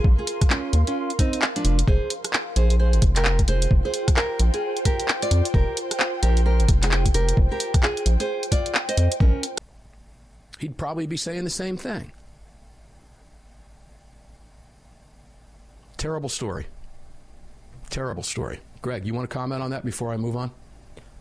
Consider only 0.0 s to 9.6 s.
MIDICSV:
0, 0, Header, 1, 5, 480
1, 0, Start_track
1, 0, Tempo, 458015
1, 46, Time_signature, 4, 2, 24, 8
1, 10044, End_track
2, 0, Start_track
2, 0, Title_t, "Ambient pad"
2, 0, Program_c, 0, 92
2, 0, Note_on_c, 0, 70, 73
2, 0, Note_on_c, 0, 77, 85
2, 0, Note_on_c, 0, 84, 81
2, 1724, Note_on_c, 0, 65, 85
2, 1807, Note_on_c, 0, 72, 77
2, 1897, Note_on_c, 0, 79, 75
2, 2926, Note_off_c, 0, 77, 0
2, 3157, Note_off_c, 0, 70, 0
2, 3560, Note_off_c, 0, 84, 0
2, 9646, Note_off_c, 0, 79, 0
2, 9646, Note_on_c, 0, 70, 75
2, 10044, Note_off_c, 0, 65, 0
2, 10044, Note_off_c, 0, 70, 0
2, 10044, Note_off_c, 0, 72, 0
2, 10044, End_track
3, 0, Start_track
3, 0, Title_t, "Nylon-string guitar"
3, 0, Program_c, 1, 24
3, 193, Note_on_c, 1, 65, 72
3, 198, Note_on_c, 1, 68, 86
3, 438, Note_off_c, 1, 65, 0
3, 438, Note_off_c, 1, 68, 0
3, 525, Note_on_c, 1, 61, 78
3, 530, Note_on_c, 1, 65, 91
3, 772, Note_off_c, 1, 61, 0
3, 772, Note_off_c, 1, 65, 0
3, 915, Note_on_c, 1, 61, 74
3, 917, Note_on_c, 1, 65, 96
3, 1159, Note_off_c, 1, 61, 0
3, 1159, Note_off_c, 1, 65, 0
3, 1247, Note_on_c, 1, 60, 75
3, 1250, Note_on_c, 1, 63, 92
3, 1492, Note_off_c, 1, 63, 0
3, 1493, Note_off_c, 1, 60, 0
3, 1634, Note_on_c, 1, 53, 77
3, 1636, Note_on_c, 1, 62, 96
3, 1878, Note_off_c, 1, 53, 0
3, 1878, Note_off_c, 1, 62, 0
3, 1968, Note_on_c, 1, 68, 76
3, 1970, Note_on_c, 1, 72, 98
3, 2213, Note_off_c, 1, 68, 0
3, 2213, Note_off_c, 1, 72, 0
3, 2687, Note_on_c, 1, 68, 83
3, 2689, Note_on_c, 1, 72, 94
3, 2868, Note_off_c, 1, 68, 0
3, 2868, Note_off_c, 1, 72, 0
3, 2928, Note_on_c, 1, 68, 76
3, 2930, Note_on_c, 1, 72, 93
3, 3173, Note_off_c, 1, 68, 0
3, 3173, Note_off_c, 1, 72, 0
3, 3316, Note_on_c, 1, 67, 73
3, 3318, Note_on_c, 1, 70, 86
3, 3559, Note_off_c, 1, 67, 0
3, 3559, Note_off_c, 1, 70, 0
3, 3646, Note_on_c, 1, 68, 81
3, 3652, Note_on_c, 1, 72, 97
3, 3893, Note_off_c, 1, 68, 0
3, 3893, Note_off_c, 1, 72, 0
3, 4033, Note_on_c, 1, 68, 78
3, 4037, Note_on_c, 1, 72, 89
3, 4278, Note_off_c, 1, 68, 0
3, 4278, Note_off_c, 1, 72, 0
3, 4365, Note_on_c, 1, 67, 80
3, 4367, Note_on_c, 1, 70, 97
3, 4612, Note_off_c, 1, 67, 0
3, 4612, Note_off_c, 1, 70, 0
3, 4754, Note_on_c, 1, 65, 77
3, 4757, Note_on_c, 1, 68, 95
3, 4998, Note_off_c, 1, 65, 0
3, 4999, Note_off_c, 1, 68, 0
3, 5087, Note_on_c, 1, 67, 73
3, 5088, Note_on_c, 1, 70, 95
3, 5332, Note_off_c, 1, 67, 0
3, 5332, Note_off_c, 1, 70, 0
3, 5475, Note_on_c, 1, 65, 79
3, 5477, Note_on_c, 1, 74, 100
3, 5719, Note_off_c, 1, 65, 0
3, 5719, Note_off_c, 1, 74, 0
3, 5807, Note_on_c, 1, 67, 75
3, 5809, Note_on_c, 1, 70, 97
3, 6052, Note_off_c, 1, 70, 0
3, 6053, Note_off_c, 1, 67, 0
3, 6523, Note_on_c, 1, 67, 83
3, 6525, Note_on_c, 1, 70, 94
3, 6706, Note_off_c, 1, 67, 0
3, 6706, Note_off_c, 1, 70, 0
3, 6764, Note_on_c, 1, 67, 74
3, 6768, Note_on_c, 1, 70, 95
3, 7011, Note_off_c, 1, 67, 0
3, 7011, Note_off_c, 1, 70, 0
3, 7153, Note_on_c, 1, 65, 75
3, 7159, Note_on_c, 1, 68, 90
3, 7398, Note_off_c, 1, 65, 0
3, 7398, Note_off_c, 1, 68, 0
3, 7485, Note_on_c, 1, 67, 77
3, 7488, Note_on_c, 1, 70, 103
3, 7732, Note_off_c, 1, 67, 0
3, 7732, Note_off_c, 1, 70, 0
3, 7874, Note_on_c, 1, 67, 71
3, 7878, Note_on_c, 1, 70, 93
3, 8118, Note_off_c, 1, 67, 0
3, 8118, Note_off_c, 1, 70, 0
3, 8205, Note_on_c, 1, 65, 73
3, 8207, Note_on_c, 1, 68, 94
3, 8451, Note_off_c, 1, 68, 0
3, 8452, Note_off_c, 1, 65, 0
3, 8592, Note_on_c, 1, 68, 79
3, 8596, Note_on_c, 1, 72, 95
3, 8837, Note_off_c, 1, 68, 0
3, 8837, Note_off_c, 1, 72, 0
3, 8922, Note_on_c, 1, 65, 75
3, 8927, Note_on_c, 1, 74, 91
3, 9171, Note_off_c, 1, 65, 0
3, 9171, Note_off_c, 1, 74, 0
3, 9312, Note_on_c, 1, 72, 78
3, 9316, Note_on_c, 1, 75, 90
3, 9557, Note_off_c, 1, 72, 0
3, 9558, Note_off_c, 1, 75, 0
3, 9645, Note_on_c, 1, 61, 75
3, 9649, Note_on_c, 1, 70, 95
3, 9892, Note_off_c, 1, 61, 0
3, 9892, Note_off_c, 1, 70, 0
3, 10044, End_track
4, 0, Start_track
4, 0, Title_t, "Analog synth bass"
4, 0, Program_c, 2, 38
4, 46, Note_on_c, 2, 34, 102
4, 160, Note_off_c, 2, 34, 0
4, 766, Note_on_c, 2, 39, 85
4, 880, Note_off_c, 2, 39, 0
4, 1725, Note_on_c, 2, 29, 82
4, 1923, Note_off_c, 2, 29, 0
4, 1965, Note_on_c, 2, 29, 99
4, 2080, Note_off_c, 2, 29, 0
4, 2685, Note_on_c, 2, 34, 86
4, 3075, Note_on_c, 2, 32, 107
4, 3090, Note_off_c, 2, 34, 0
4, 3145, Note_off_c, 2, 32, 0
4, 3165, Note_on_c, 2, 29, 93
4, 3612, Note_off_c, 2, 29, 0
4, 3647, Note_on_c, 2, 29, 83
4, 3844, Note_off_c, 2, 29, 0
4, 3886, Note_on_c, 2, 29, 93
4, 4000, Note_off_c, 2, 29, 0
4, 4607, Note_on_c, 2, 34, 87
4, 4721, Note_off_c, 2, 34, 0
4, 5566, Note_on_c, 2, 41, 87
4, 5680, Note_off_c, 2, 41, 0
4, 5806, Note_on_c, 2, 29, 99
4, 5920, Note_off_c, 2, 29, 0
4, 6526, Note_on_c, 2, 34, 85
4, 6914, Note_on_c, 2, 32, 102
4, 6930, Note_off_c, 2, 34, 0
4, 6985, Note_off_c, 2, 32, 0
4, 7005, Note_on_c, 2, 29, 90
4, 7452, Note_off_c, 2, 29, 0
4, 7487, Note_on_c, 2, 29, 81
4, 7684, Note_off_c, 2, 29, 0
4, 7725, Note_on_c, 2, 29, 95
4, 7840, Note_off_c, 2, 29, 0
4, 8446, Note_on_c, 2, 34, 87
4, 8560, Note_off_c, 2, 34, 0
4, 9405, Note_on_c, 2, 41, 86
4, 9520, Note_off_c, 2, 41, 0
4, 9646, Note_on_c, 2, 34, 97
4, 9760, Note_off_c, 2, 34, 0
4, 10044, End_track
5, 0, Start_track
5, 0, Title_t, "Drums"
5, 46, Note_on_c, 9, 36, 125
5, 151, Note_off_c, 9, 36, 0
5, 286, Note_on_c, 9, 46, 108
5, 390, Note_off_c, 9, 46, 0
5, 435, Note_on_c, 9, 36, 119
5, 435, Note_on_c, 9, 37, 49
5, 435, Note_on_c, 9, 42, 64
5, 526, Note_on_c, 9, 39, 124
5, 539, Note_off_c, 9, 36, 0
5, 539, Note_off_c, 9, 37, 0
5, 539, Note_off_c, 9, 42, 0
5, 631, Note_off_c, 9, 39, 0
5, 766, Note_on_c, 9, 46, 99
5, 871, Note_off_c, 9, 46, 0
5, 914, Note_on_c, 9, 46, 60
5, 1019, Note_off_c, 9, 46, 0
5, 1154, Note_on_c, 9, 42, 37
5, 1246, Note_on_c, 9, 36, 64
5, 1247, Note_on_c, 9, 37, 31
5, 1247, Note_on_c, 9, 46, 107
5, 1259, Note_off_c, 9, 42, 0
5, 1350, Note_off_c, 9, 36, 0
5, 1352, Note_off_c, 9, 37, 0
5, 1352, Note_off_c, 9, 46, 0
5, 1395, Note_on_c, 9, 46, 60
5, 1486, Note_on_c, 9, 39, 126
5, 1500, Note_off_c, 9, 46, 0
5, 1591, Note_off_c, 9, 39, 0
5, 1635, Note_on_c, 9, 42, 50
5, 1725, Note_on_c, 9, 46, 101
5, 1740, Note_off_c, 9, 42, 0
5, 1830, Note_off_c, 9, 46, 0
5, 1874, Note_on_c, 9, 42, 65
5, 1965, Note_on_c, 9, 36, 117
5, 1979, Note_off_c, 9, 42, 0
5, 2070, Note_off_c, 9, 36, 0
5, 2204, Note_on_c, 9, 46, 104
5, 2309, Note_off_c, 9, 46, 0
5, 2353, Note_on_c, 9, 37, 51
5, 2353, Note_on_c, 9, 42, 66
5, 2445, Note_on_c, 9, 39, 127
5, 2458, Note_off_c, 9, 37, 0
5, 2458, Note_off_c, 9, 42, 0
5, 2549, Note_off_c, 9, 39, 0
5, 2685, Note_on_c, 9, 46, 101
5, 2790, Note_off_c, 9, 46, 0
5, 2833, Note_on_c, 9, 46, 59
5, 2938, Note_off_c, 9, 46, 0
5, 3073, Note_on_c, 9, 42, 39
5, 3165, Note_on_c, 9, 36, 102
5, 3165, Note_on_c, 9, 37, 30
5, 3165, Note_on_c, 9, 46, 107
5, 3178, Note_off_c, 9, 42, 0
5, 3270, Note_off_c, 9, 36, 0
5, 3270, Note_off_c, 9, 37, 0
5, 3270, Note_off_c, 9, 46, 0
5, 3313, Note_on_c, 9, 39, 59
5, 3313, Note_on_c, 9, 42, 66
5, 3404, Note_off_c, 9, 39, 0
5, 3404, Note_on_c, 9, 39, 113
5, 3418, Note_off_c, 9, 42, 0
5, 3509, Note_off_c, 9, 39, 0
5, 3553, Note_on_c, 9, 42, 54
5, 3554, Note_on_c, 9, 36, 63
5, 3645, Note_on_c, 9, 46, 101
5, 3658, Note_off_c, 9, 42, 0
5, 3659, Note_off_c, 9, 36, 0
5, 3750, Note_off_c, 9, 46, 0
5, 3794, Note_on_c, 9, 42, 63
5, 3886, Note_on_c, 9, 36, 120
5, 3899, Note_off_c, 9, 42, 0
5, 3990, Note_off_c, 9, 36, 0
5, 4125, Note_on_c, 9, 46, 108
5, 4230, Note_off_c, 9, 46, 0
5, 4274, Note_on_c, 9, 36, 101
5, 4275, Note_on_c, 9, 37, 53
5, 4275, Note_on_c, 9, 42, 67
5, 4366, Note_on_c, 9, 39, 126
5, 4379, Note_off_c, 9, 36, 0
5, 4379, Note_off_c, 9, 37, 0
5, 4379, Note_off_c, 9, 42, 0
5, 4470, Note_off_c, 9, 39, 0
5, 4606, Note_on_c, 9, 46, 107
5, 4711, Note_off_c, 9, 46, 0
5, 4755, Note_on_c, 9, 46, 65
5, 4859, Note_off_c, 9, 46, 0
5, 4994, Note_on_c, 9, 42, 39
5, 5086, Note_on_c, 9, 36, 62
5, 5086, Note_on_c, 9, 37, 32
5, 5086, Note_on_c, 9, 46, 110
5, 5099, Note_off_c, 9, 42, 0
5, 5191, Note_off_c, 9, 36, 0
5, 5191, Note_off_c, 9, 37, 0
5, 5191, Note_off_c, 9, 46, 0
5, 5235, Note_on_c, 9, 46, 62
5, 5326, Note_on_c, 9, 39, 117
5, 5340, Note_off_c, 9, 46, 0
5, 5431, Note_off_c, 9, 39, 0
5, 5475, Note_on_c, 9, 42, 52
5, 5566, Note_on_c, 9, 46, 106
5, 5580, Note_off_c, 9, 42, 0
5, 5671, Note_off_c, 9, 46, 0
5, 5715, Note_on_c, 9, 42, 67
5, 5806, Note_on_c, 9, 36, 113
5, 5820, Note_off_c, 9, 42, 0
5, 5911, Note_off_c, 9, 36, 0
5, 6047, Note_on_c, 9, 46, 111
5, 6152, Note_off_c, 9, 46, 0
5, 6195, Note_on_c, 9, 37, 53
5, 6195, Note_on_c, 9, 42, 70
5, 6285, Note_on_c, 9, 39, 119
5, 6300, Note_off_c, 9, 37, 0
5, 6300, Note_off_c, 9, 42, 0
5, 6390, Note_off_c, 9, 39, 0
5, 6525, Note_on_c, 9, 46, 106
5, 6630, Note_off_c, 9, 46, 0
5, 6675, Note_on_c, 9, 46, 66
5, 6780, Note_off_c, 9, 46, 0
5, 6914, Note_on_c, 9, 42, 43
5, 7005, Note_on_c, 9, 36, 107
5, 7006, Note_on_c, 9, 37, 31
5, 7006, Note_on_c, 9, 46, 109
5, 7019, Note_off_c, 9, 42, 0
5, 7110, Note_off_c, 9, 36, 0
5, 7110, Note_off_c, 9, 37, 0
5, 7110, Note_off_c, 9, 46, 0
5, 7154, Note_on_c, 9, 39, 58
5, 7154, Note_on_c, 9, 42, 70
5, 7246, Note_off_c, 9, 39, 0
5, 7246, Note_on_c, 9, 39, 112
5, 7259, Note_off_c, 9, 42, 0
5, 7351, Note_off_c, 9, 39, 0
5, 7394, Note_on_c, 9, 36, 59
5, 7395, Note_on_c, 9, 42, 57
5, 7487, Note_on_c, 9, 46, 111
5, 7499, Note_off_c, 9, 36, 0
5, 7499, Note_off_c, 9, 42, 0
5, 7591, Note_off_c, 9, 46, 0
5, 7635, Note_on_c, 9, 42, 69
5, 7725, Note_on_c, 9, 36, 113
5, 7740, Note_off_c, 9, 42, 0
5, 7830, Note_off_c, 9, 36, 0
5, 7966, Note_on_c, 9, 46, 119
5, 8071, Note_off_c, 9, 46, 0
5, 8114, Note_on_c, 9, 36, 108
5, 8114, Note_on_c, 9, 37, 52
5, 8114, Note_on_c, 9, 42, 68
5, 8205, Note_on_c, 9, 39, 116
5, 8219, Note_off_c, 9, 36, 0
5, 8219, Note_off_c, 9, 37, 0
5, 8219, Note_off_c, 9, 42, 0
5, 8310, Note_off_c, 9, 39, 0
5, 8355, Note_on_c, 9, 42, 41
5, 8446, Note_on_c, 9, 46, 109
5, 8460, Note_off_c, 9, 42, 0
5, 8550, Note_off_c, 9, 46, 0
5, 8595, Note_on_c, 9, 46, 67
5, 8699, Note_off_c, 9, 46, 0
5, 8835, Note_on_c, 9, 42, 39
5, 8925, Note_on_c, 9, 36, 58
5, 8927, Note_on_c, 9, 37, 32
5, 8927, Note_on_c, 9, 46, 116
5, 8940, Note_off_c, 9, 42, 0
5, 9030, Note_off_c, 9, 36, 0
5, 9032, Note_off_c, 9, 37, 0
5, 9032, Note_off_c, 9, 46, 0
5, 9075, Note_on_c, 9, 46, 66
5, 9167, Note_on_c, 9, 39, 114
5, 9180, Note_off_c, 9, 46, 0
5, 9272, Note_off_c, 9, 39, 0
5, 9315, Note_on_c, 9, 42, 53
5, 9405, Note_on_c, 9, 46, 112
5, 9419, Note_off_c, 9, 42, 0
5, 9510, Note_off_c, 9, 46, 0
5, 9554, Note_on_c, 9, 42, 70
5, 9646, Note_on_c, 9, 36, 121
5, 9659, Note_off_c, 9, 42, 0
5, 9750, Note_off_c, 9, 36, 0
5, 9886, Note_on_c, 9, 46, 107
5, 9990, Note_off_c, 9, 46, 0
5, 10044, End_track
0, 0, End_of_file